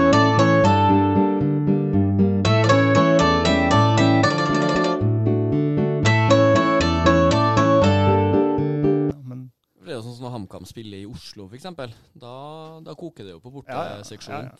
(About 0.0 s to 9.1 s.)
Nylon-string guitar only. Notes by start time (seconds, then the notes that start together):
Already playing: E2 E3 A3 C#4
0.12 A2
0.37 E3 A3 C#4
0.63 G2
0.89 G3 A#3 D4
1.15 G3 A#3 D4
1.41 D3
1.67 G3 A#3 D4
1.93 G2
2.19 G3 A#3 D4
2.45 A2
2.71 E3 A3 C#4
2.95 E3 A3 C#4
3.21 E2
3.47 E3 A3 C#4
3.73 A2
3.99 E3 A3 C#4
4.24 D3
4.49 A3 D4 F#4
4.75 A3 D4 F#4
5.01 A2
5.26 A3 D4 F#4
5.52 D3
5.77 A3 D4 F#4
6.03 A2
6.28 A3 C#4 E4
6.54 A3 C#4 E4
6.80 E2
7.04 A3 C#4 E4
7.31 A2
7.56 A3 C#4 E4
7.82 G2
8.07 A#3 D4 G4
8.33 A#3 D4 G4
8.58 D3
8.83 A#3 D4 G4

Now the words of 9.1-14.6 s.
da. Men Det er jo sånn som når HamKam spiller i Oslo, f.eks. Da, da koker det jo på borteseksjonen. ja, ja, ja.